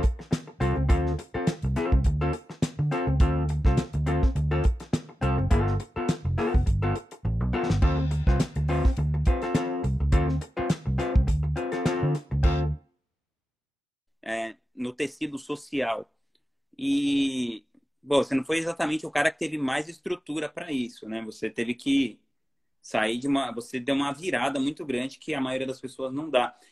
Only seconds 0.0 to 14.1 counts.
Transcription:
0.03 muted hollow-body jazz guitar stroke, kick, closed hi-hat
0.19 muted hollow-body jazz guitar stroke, snare
0.31 muted hollow-body jazz guitar stroke, snare, closed hi-hat
0.47 muted hollow-body jazz guitar stroke
0.60 fingered electric bass C2, hollow-body jazz guitar C4 F4 A4, closed hi-hat
0.76 fingered electric bass C#2, muted hollow-body jazz guitar stroke
0.89 fingered electric bass D2, hollow-body jazz guitar C4 F4 A4, kick, closed hi-hat
1.06 snare
1.19 muted hollow-body jazz guitar stroke, closed hi-hat
1.34 hollow-body jazz guitar C4 F4 A4, muted fingered electric bass stroke
1.47 snare, closed hi-hat
1.62 fingered electric bass C2, muted hollow-body jazz guitar stroke, closed hi-hat
1.76 hollow-body jazz guitar C4 F4 A4, snare, closed hi-hat
1.92 fingered electric bass C2, muted hollow-body jazz guitar stroke, kick
2.04 fingered electric bass D2, muted hollow-body jazz guitar stroke, kick, closed hi-hat
2.21 hollow-body jazz guitar C4 F4 A4
2.33 muted hollow-body jazz guitar stroke, closed hi-hat
2.50 muted hollow-body jazz guitar stroke, snare
2.62 muted hollow-body jazz guitar stroke, snare, closed hi-hat
2.79 fingered electric bass D3, muted hollow-body jazz guitar stroke
2.91 hollow-body jazz guitar C4 F4 A4, snare, closed hi-hat
3.07 fingered electric bass C#2, muted hollow-body jazz guitar stroke
3.20 fingered electric bass D2, hollow-body jazz guitar C4 F4 A4, kick, closed hi-hat
3.49 muted hollow-body jazz guitar stroke, closed hi-hat
3.65 fingered electric bass C2, hollow-body jazz guitar C4 F4 A4, kick, snare
3.77 muted fingered electric bass stroke, snare, closed hi-hat
3.93 fingered electric bass D2, muted hollow-body jazz guitar stroke, closed hi-hat
4.06 hollow-body jazz guitar C4 F4 A4, closed hi-hat
4.22 muted hollow-body jazz guitar stroke, kick, snare
4.35 fingered electric bass D2, muted hollow-body jazz guitar stroke, closed hi-hat
4.51 hollow-body jazz guitar C4 F4 A4
4.64 muted hollow-body jazz guitar stroke, kick, closed hi-hat
4.80 muted hollow-body jazz guitar stroke, snare, closed hi-hat
4.93 muted hollow-body jazz guitar stroke, snare, closed hi-hat
5.09 muted hollow-body jazz guitar stroke
5.21 fingered electric bass C2, hollow-body jazz guitar C4 F4 A4, closed hi-hat
5.38 fingered electric bass F#1, muted hollow-body jazz guitar stroke
5.51 fingered electric bass G1, hollow-body jazz guitar B3 F4 A4, kick, closed hi-hat
5.67 snare
5.80 muted hollow-body jazz guitar stroke, closed hi-hat
5.96 hollow-body jazz guitar B3 F4 A4, muted fingered electric bass stroke
6.09 snare, closed hi-hat
6.25 fingered electric bass F1, muted hollow-body jazz guitar stroke
6.38 hollow-body jazz guitar B3 F4 A4, snare, open hi-hat
6.54 fingered electric bass F1, muted hollow-body jazz guitar stroke, kick
6.66 fingered electric bass G1, muted hollow-body jazz guitar stroke, kick, closed hi-hat
6.82 hollow-body jazz guitar B3 F4 A4
6.96 muted hollow-body jazz guitar stroke, closed hi-hat
7.11 muted hollow-body jazz guitar stroke, closed hi-hat
7.25 fingered electric bass A1, muted hollow-body jazz guitar stroke
7.40 fingered electric bass B1, muted hollow-body jazz guitar stroke
7.53 hollow-body jazz guitar B3 F4 A4
7.69 fingered electric bass G1, muted hollow-body jazz guitar stroke, snare
7.82 fingered electric bass D2, hollow-body jazz guitar C4 F4 A4, kick, crash
7.98 muted hollow-body jazz guitar stroke
8.11 muted hollow-body jazz guitar stroke, closed hi-hat
8.27 fingered electric bass C2, hollow-body jazz guitar C4 F4 B4, kick, snare
8.40 muted hollow-body jazz guitar stroke, snare, closed hi-hat
8.55 fingered electric bass D2, muted hollow-body jazz guitar stroke, closed hi-hat
8.68 hollow-body jazz guitar C4 F4 B4, open hi-hat
8.84 muted hollow-body jazz guitar stroke, kick, snare
8.97 fingered electric bass D2, muted hollow-body jazz guitar stroke, closed hi-hat
9.14 muted hollow-body jazz guitar stroke
9.25 hollow-body jazz guitar C4 F4 B4, kick, closed hi-hat
9.42 hollow-body jazz guitar C4 F4 A4, snare, closed hi-hat
9.55 hollow-body jazz guitar C4 F4 A4, snare, closed hi-hat
9.84 fingered electric bass C2, muted hollow-body jazz guitar stroke, closed hi-hat
10.00 fingered electric bass C#2, muted hollow-body jazz guitar stroke
10.12 fingered electric bass D2, hollow-body jazz guitar C4 F4 A4, kick, closed hi-hat
10.28 muted hollow-body jazz guitar stroke, snare
10.41 muted hollow-body jazz guitar stroke, closed hi-hat
10.57 hollow-body jazz guitar C4 F4 B4, muted fingered electric bass stroke
10.70 muted hollow-body jazz guitar stroke, snare, closed hi-hat
10.86 fingered electric bass C2, muted hollow-body jazz guitar stroke
10.98 hollow-body jazz guitar C4 F4 B4, snare, closed hi-hat
11.14 fingered electric bass C2, muted hollow-body jazz guitar stroke, kick
11.27 fingered electric bass D2, muted hollow-body jazz guitar stroke, kick, closed hi-hat
11.43 muted hollow-body jazz guitar stroke
11.56 hollow-body jazz guitar C4 F4 B4, closed hi-hat
11.72 hollow-body jazz guitar C4 F4 A4, snare, closed hi-hat
11.86 hollow-body jazz guitar C4 F4 A4, snare, closed hi-hat
12.03 fingered electric bass D3
12.14 muted hollow-body jazz guitar stroke, snare, closed hi-hat
12.31 fingered electric bass C#2, muted hollow-body jazz guitar stroke
12.43 fingered electric bass D2, hollow-body jazz guitar C4 F4 A4, kick, crash

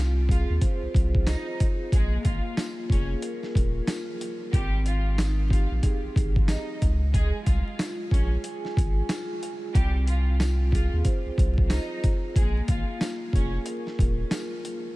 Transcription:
Already playing: sub bass C2, vibraphone C4 F4
0.29 violin section F4 F5, vibraphone G#4, kick, closed hi-hat
0.50 sub bass D#2
0.61 vibraphone C5, kick, closed hi-hat
0.83 sub bass C2
0.94 sub bass C2, kick, closed hi-hat
1.15 kick
1.26 violin section D#4 D#5, vibraphone F4, snare, closed hi-hat, tambourine
1.60 kick, closed hi-hat
1.92 sub bass A#1, violin section G#3 G#4, vibraphone A#3, kick, closed hi-hat
2.25 sub bass G#1, violin section F4 F5, kick, closed hi-hat
2.56 vibraphone F4, snare, closed hi-hat, tambourine
2.90 sub bass F1, violin section C#4 C#5, vibraphone G#4, kick, closed hi-hat
3.22 vibraphone A#4, closed hi-hat
3.43 snare
3.55 sub bass D#1, kick, closed hi-hat
3.88 vibraphone F4, snare, closed hi-hat, tambourine
4.21 closed hi-hat
4.53 sub bass G#1, violin section G3 G4, vibraphone C4, kick, closed hi-hat
4.86 violin section F4 F5, closed hi-hat
5.18 vibraphone D#4, snare, closed hi-hat, tambourine
5.50 violin section F4 F5, vibraphone G4, kick, closed hi-hat
5.71 sub bass A#1
5.83 vibraphone G#4, kick, closed hi-hat
6.04 sub bass G#1
6.16 sub bass G#1, kick, closed hi-hat
6.36 kick
6.48 vibraphone D#4, violin section D#4 D#5, snare, closed hi-hat, tambourine
6.82 sub bass C#2, kick, closed hi-hat
7.13 vibraphone G#3, violin section G#3 G#4, kick, closed hi-hat
7.46 sub bass C2, violin section F4 F5, kick, closed hi-hat
7.79 vibraphone F4, snare, closed hi-hat, tambourine
8.11 sub bass A#1, violin section C#4 C#5, vibraphone G#4, kick, closed hi-hat
8.44 vibraphone G#5, closed hi-hat
8.65 snare
8.77 sub bass G#1, kick, closed hi-hat
9.09 vibraphone F4, snare, closed hi-hat, tambourine
9.43 closed hi-hat
9.74 sub bass C2, violin section G3 G4, vibraphone C4, kick, closed hi-hat
10.07 violin section F4 F5, closed hi-hat
10.40 vibraphone F4, snare, closed hi-hat, tambourine
10.72 violin section F4 F5, vibraphone G#4, kick, closed hi-hat
10.93 sub bass D#2
11.05 vibraphone C5, kick, closed hi-hat
11.26 sub bass C2
11.38 sub bass C2, kick, closed hi-hat
11.58 kick
11.70 violin section D#4 D#5, vibraphone F4, snare, closed hi-hat, tambourine
12.04 kick, closed hi-hat
12.36 sub bass A#1, violin section G#3 G#4, vibraphone A#3, kick, closed hi-hat
12.68 sub bass G#1, violin section F4 F5, kick, closed hi-hat
12.99 vibraphone F4, snare, closed hi-hat, tambourine
13.33 sub bass F1, violin section C#4 C#5, vibraphone G#4, kick, closed hi-hat
13.64 vibraphone A#4, closed hi-hat
13.87 snare
13.99 sub bass D#1, kick, closed hi-hat
14.31 vibraphone F4, snare, closed hi-hat, tambourine
14.65 closed hi-hat

